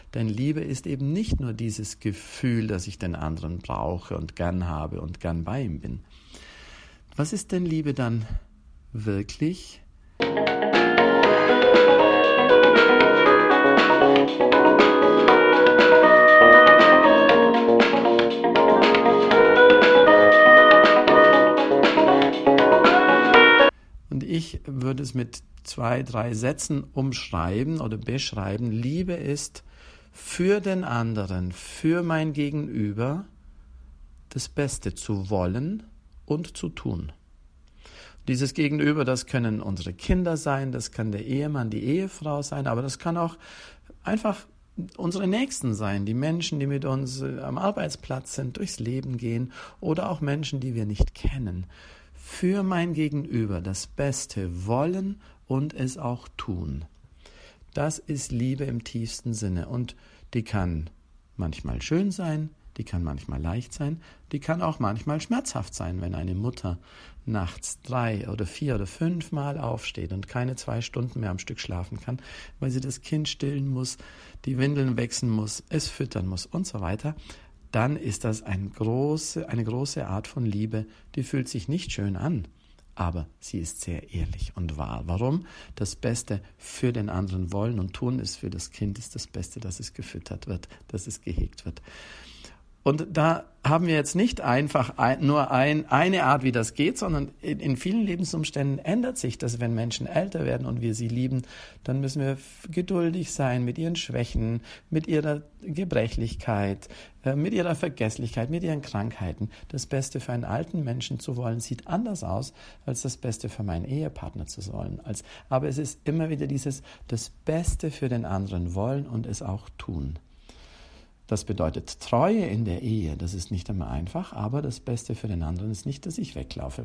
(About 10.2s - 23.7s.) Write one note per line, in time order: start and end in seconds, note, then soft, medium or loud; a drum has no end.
10.20 10.43 G#1 loud
10.20 10.97 G#3 medium
10.20 10.98 C#4 medium
10.20 10.98 F4 medium
10.20 10.98 A#4 medium
10.20 kick medium
10.20 closed hi-hat medium
10.20 muted conga medium
10.37 10.44 G#3 medium
10.47 10.71 F#5 medium
10.47 muted clean electric guitar stroke soft
10.47 kick medium
10.47 closed hi-hat medium
10.47 low conga medium
10.62 10.69 G#3 medium
10.72 10.94 A#1 medium
10.72 11.26 F4 medium
10.72 10.97 G#5 medium
10.72 snare medium
10.72 closed hi-hat medium
10.72 high conga medium
10.97 11.19 F#1 loud
10.97 11.17 G#3 medium
10.97 11.07 A#3 medium
10.97 11.18 C#4 medium
10.97 11.17 F4 medium
10.97 11.18 A#4 loud
10.97 11.21 A#5 medium
10.97 kick medium
10.97 open hi-hat medium
10.97 high conga medium
11.23 11.44 G#1 loud
11.23 11.99 G#3 medium
11.23 11.32 G#3 medium
11.23 11.99 B3 medium
11.23 11.99 D#4 medium
11.23 11.99 F#4 medium
11.23 11.50 G#4 loud
11.23 11.99 B4 medium
11.23 kick loud
11.23 crash medium
11.23 muted conga soft
11.37 muted clean electric guitar stroke soft
11.37 closed hi-hat soft
11.48 11.58 B3 medium
11.48 12.00 B4 loud
11.48 closed hi-hat medium
11.62 11.72 G#2 medium
11.62 kick medium
11.62 closed hi-hat soft
11.74 muted clean electric guitar stroke soft
11.74 snare loud
11.74 high conga medium
11.87 11.97 G#1 medium
11.87 11.95 C#4 medium
11.87 snare soft
11.98 12.20 G#2 loud
11.98 12.08 D#4 medium
11.98 12.51 C#5 loud
11.98 open hi-hat medium
11.98 muted conga soft
11.98 low conga medium
12.13 closed hi-hat soft
12.24 closed hi-hat medium
12.24 muted conga medium
12.37 12.47 G#1 medium
12.37 12.46 B3 medium
12.37 closed hi-hat soft
12.49 12.99 G#3 medium
12.49 13.00 B3 medium
12.49 13.00 D#4 medium
12.49 13.01 F#4 medium
12.49 12.76 B4 medium
12.49 13.01 B4 medium
12.49 muted clean electric guitar stroke soft
12.49 closed hi-hat medium
12.63 12.73 A#1 medium
12.63 12.70 C#4 medium
12.63 kick medium
12.63 closed hi-hat soft
12.74 13.25 A#4 loud
12.74 muted clean electric guitar stroke soft
12.74 snare loud
12.74 high conga medium
12.89 12.96 B3 medium
13.00 13.43 C#2 loud
13.00 13.82 G#3 medium
13.00 13.82 C#4 medium
13.00 13.09 D#4 medium
13.00 13.82 D#4 medium
13.00 13.82 F#4 medium
13.00 13.82 B4 medium
13.00 kick loud
13.00 open hi-hat medium
13.00 high conga medium
13.15 snare soft
13.15 closed hi-hat medium
13.15 high conga soft
13.25 13.34 C#4 medium
13.25 13.51 G#4 loud
13.25 closed hi-hat medium
13.25 muted conga soft
13.40 muted clean electric guitar stroke medium
13.40 closed hi-hat soft
13.50 13.59 C#4 medium
13.50 14.26 F#4 medium
13.50 closed hi-hat medium
13.64 13.74 C#3 medium
13.64 closed hi-hat soft
13.77 muted clean electric guitar stroke soft
13.77 snare loud
13.77 high conga medium
13.90 13.99 C#2 loud
13.90 13.97 D#4 medium
13.90 snare soft
13.90 closed hi-hat soft
14.01 14.22 C#3 loud
14.01 14.10 F#4 medium
14.01 open hi-hat medium
14.01 muted conga soft
14.01 low conga medium
14.16 kick medium
14.16 closed hi-hat medium
14.27 closed hi-hat medium
14.27 muted conga medium
14.40 14.50 B2 medium
14.40 14.48 C#4 medium
14.40 closed hi-hat soft
14.52 15.09 G#3 medium
14.52 15.09 C#4 medium
14.52 15.10 D#4 medium
14.52 14.59 F4 medium
14.52 15.10 B4 loud
14.52 muted clean electric guitar stroke soft
14.52 kick medium
14.52 closed hi-hat medium
14.52 low conga medium
14.59 15.13 F#4 medium
14.65 14.75 B1 medium
14.65 14.72 D#4 medium
14.65 closed hi-hat soft
14.78 15.29 G#4 medium
14.78 snare loud
14.78 high conga medium
15.02 15.28 A#1 medium
15.02 15.11 C#4 medium
15.02 open hi-hat medium
15.02 high conga medium
15.17 snare soft
15.17 closed hi-hat medium
15.27 15.49 B1 loud
15.27 16.03 F#3 medium
15.27 16.03 B3 medium
15.27 15.36 B3 medium
15.27 16.03 D#4 medium
15.27 16.04 F#4 medium
15.27 15.55 A#4 medium
15.27 16.04 B4 medium
15.27 kick loud
15.27 closed hi-hat loud
15.41 muted clean electric guitar stroke soft
15.53 15.61 C#4 medium
15.53 16.04 B4 loud
15.53 snare soft
15.53 closed hi-hat medium
15.66 15.76 B2 medium
15.66 kick medium
15.66 closed hi-hat soft
15.78 muted clean electric guitar stroke soft
15.78 snare loud
15.78 high conga medium
15.92 15.99 D#4 medium
15.92 snare soft
15.92 closed hi-hat soft
16.02 16.24 B1 medium
16.02 16.12 D#4 medium
16.02 17.07 D#5 loud
16.02 open hi-hat medium
16.02 muted conga soft
16.02 low conga medium
16.17 closed hi-hat medium
16.28 closed hi-hat medium
16.28 muted conga medium
16.41 16.51 A#2 loud
16.41 16.49 B3 medium
16.41 closed hi-hat soft
16.53 16.79 A#3 medium
16.53 16.79 B3 medium
16.53 16.78 D#4 medium
16.53 16.79 F#4 medium
16.53 16.79 B4 medium
16.53 muted clean electric guitar stroke soft
16.53 closed hi-hat medium
16.66 16.77 A#1 medium
16.66 16.74 C#4 medium
16.66 kick medium
16.66 closed hi-hat soft
16.78 17.00 F1 loud
16.78 17.20 A3 medium
16.78 17.20 C4 medium
16.78 17.20 D#4 medium
16.78 17.20 F4 medium
16.78 17.20 C5 medium
16.78 muted clean electric guitar stroke soft
16.78 snare medium
16.78 high conga medium
16.92 17.00 C4 medium
16.92 closed hi-hat soft
17.03 17.25 A1 medium
17.03 17.13 D#4 medium
17.03 17.55 C#5 loud
17.03 open hi-hat medium
17.03 high conga medium
17.18 closed hi-hat medium
17.18 high conga soft
17.29 17.50 A#1 loud
17.29 18.05 G#3 medium
17.29 17.38 A#3 loud
17.29 18.05 A#3 medium
17.29 18.06 C#4 medium
17.29 18.06 F4 medium
17.29 18.06 A#4 medium
17.29 kick loud
17.29 closed hi-hat loud
17.29 muted conga soft
17.42 muted clean electric guitar stroke soft
17.42 closed hi-hat soft
17.54 17.63 A#3 medium
17.54 snare soft
17.54 closed hi-hat medium
17.68 17.78 A#2 medium
17.68 closed hi-hat soft
17.79 muted clean electric guitar stroke soft
17.79 snare loud
17.79 high conga medium
17.93 18.03 A#1 medium
17.93 18.01 C#4 medium
17.93 snare soft
18.05 18.26 A#2 medium
18.05 18.14 A#3 medium
18.05 open hi-hat medium
18.05 muted conga soft
18.05 low conga medium
18.19 kick loud
18.19 closed hi-hat soft
18.30 closed hi-hat medium
18.30 muted conga medium
18.44 18.54 A#1 medium
18.44 18.51 A#3 medium
18.55 19.12 G#3 loud
18.55 19.12 A#3 medium
18.55 19.13 C#4 medium
18.55 19.13 F4 medium
18.55 19.13 A#4 medium
18.55 muted clean electric guitar stroke soft
18.55 kick medium
18.55 closed hi-hat medium
18.55 low conga medium
18.68 18.79 B1 medium
18.68 18.76 G#3 medium
18.68 closed hi-hat soft
18.76 18.84 G4 medium
18.81 19.33 G#4 medium
18.81 snare loud
18.81 high conga medium
18.94 kick medium
18.94 closed hi-hat soft
19.05 19.27 F#1 medium
19.05 19.14 A#3 medium
19.05 open hi-hat medium
19.05 high conga medium
19.20 snare soft
19.20 closed hi-hat medium
19.20 high conga soft
19.30 19.52 G#1 loud
19.30 20.06 G#3 medium
19.30 19.39 G#3 medium
19.30 20.07 B3 medium
19.30 20.07 D#4 medium
19.30 20.07 F#4 medium
19.30 19.56 A#4 medium
19.30 19.38 A#4 medium
19.30 kick loud
19.30 closed hi-hat loud
19.38 20.10 B4 medium
19.45 muted clean electric guitar stroke soft
19.45 closed hi-hat soft
19.56 19.65 B3 medium
19.56 20.03 B4 loud
19.56 closed hi-hat medium
19.70 19.80 G#2 loud
19.70 kick medium
19.70 closed hi-hat soft
19.81 muted clean electric guitar stroke soft
19.81 snare loud
19.81 high conga medium
19.95 20.05 G#1 loud
19.95 20.02 C#4 medium
19.95 closed hi-hat soft
20.07 20.28 G#2 loud
20.07 20.16 D#4 medium
20.07 21.03 D#5 loud
20.07 open hi-hat medium
20.07 muted conga medium
20.07 low conga medium
20.20 closed hi-hat soft
20.32 closed hi-hat medium
20.32 muted conga medium
20.45 20.55 G#1 medium
20.45 20.53 B3 medium
20.45 closed hi-hat soft
20.56 21.06 G#3 medium
20.56 21.07 B3 medium
20.56 21.06 D#4 medium
20.56 21.07 F#4 medium
20.56 21.08 B4 medium
20.56 muted clean electric guitar stroke soft
20.56 closed hi-hat medium
20.71 20.81 B1 medium
20.71 20.78 C#4 medium
20.71 kick medium
20.71 closed hi-hat soft
20.83 muted clean electric guitar stroke soft
20.83 snare loud
20.83 high conga medium
20.96 21.03 B3 medium
21.07 21.50 C#2 medium
21.07 21.88 G#3 medium
21.07 21.88 C#4 medium
21.07 21.16 D#4 medium
21.07 21.88 D#4 medium
21.07 21.89 F#4 medium
21.07 21.14 A#4 medium
21.07 21.55 D#5 medium
21.07 kick medium
21.07 open hi-hat medium
21.07 high conga medium
21.14 21.92 B4 medium
21.22 snare soft
21.22 closed hi-hat medium
21.33 21.41 C#4 loud
21.33 closed hi-hat medium
21.33 muted conga soft
21.47 muted clean electric guitar stroke medium
21.57 21.66 C#4 medium
21.57 snare soft
21.57 closed hi-hat medium
21.71 21.81 C#3 medium
21.71 closed hi-hat soft
21.83 muted clean electric guitar stroke soft
21.83 snare loud
21.83 high conga medium
21.96 22.06 C#2 medium
21.96 22.04 D#4 medium
21.96 snare soft
22.07 22.29 C#3 loud
22.07 22.17 F#4 medium
22.07 open hi-hat medium
22.07 muted conga soft
22.07 low conga medium
22.22 kick medium
22.22 closed hi-hat medium
22.33 muted fretless electric bass stroke soft
22.33 closed hi-hat medium
22.33 muted conga medium
22.47 22.56 C#3 medium
22.47 22.54 C#4 medium
22.47 closed hi-hat soft
22.58 23.15 G#3 medium
22.58 23.16 C#4 medium
22.58 23.16 D#4 medium
22.58 23.16 F#4 medium
22.58 23.16 B4 loud
22.58 muted clean electric guitar stroke soft
22.58 kick medium
22.58 closed hi-hat medium
22.58 low conga medium
22.71 22.81 C#2 medium
22.71 22.79 D#4 medium
22.71 closed hi-hat medium
22.83 23.30 F#4 medium
22.83 snare loud
22.83 high conga medium
22.97 closed hi-hat soft
23.08 23.34 A#1 medium
23.08 23.17 C#4 medium
23.08 open hi-hat medium
23.08 high conga medium
23.22 snare soft
23.22 closed hi-hat medium
23.22 high conga soft
23.33 23.55 B1 loud
23.33 23.69 B3 medium
23.33 23.42 B3 loud
23.33 23.69 D#4 medium
23.33 23.69 F#4 medium
23.33 23.69 A#4 medium
23.33 23.58 A#4 loud
23.33 23.69 B4 loud
23.33 kick loud
23.33 closed hi-hat medium
23.33 muted conga soft
23.47 muted clean electric guitar stroke soft
23.47 closed hi-hat soft
23.59 23.67 C#4 medium
23.59 23.69 C#5 loud
23.59 snare soft
23.59 closed hi-hat medium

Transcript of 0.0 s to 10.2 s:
denn Liebe ist eben nicht nur dieses Gefühl, dass ich den anderen brauche und gern habe und gern bei ihm bin. Was ist denn Liebe dann wirklich?